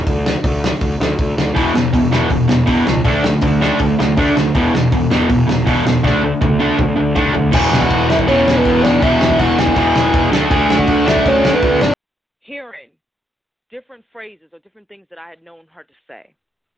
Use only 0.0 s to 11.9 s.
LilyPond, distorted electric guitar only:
\new Staff \with { instrumentName = "Distorted electric guitar" } { \clef bass \time 4/4 \key e \mixolydian \tempo 4 = 161 r1 | <e, b, e>8 <e, b,>8 <e, b,>8 <e, b, e>8 <e, b,>8 <e, b,>8 <e, b, e>8 <e, b,>8 | <d a d'>8 <d a>8 <d a>8 <d a d'>8 <d a>8 <d a>8 <d a d'>8 <d a>8 | <e, b, e>8 <e, b,>8 <e, b,>8 <e, b, e>8 <e, b,>8 <e, b,>8 <e, b, e>8 <e, b,>8 |
<d a d'>8 <d a>8 <d a>8 <d a d'>8 <d a>8 <d a>8 <d a d'>8 <d a>8 | <e, b, e>2 <e, b, e>2 | <e, b, e>2 <e, b, e>4. <d a d'>8~ | <d a d'>4. <d a d'>2 r8 | }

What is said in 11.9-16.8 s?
hearing different phrases or different things that I had known her to say.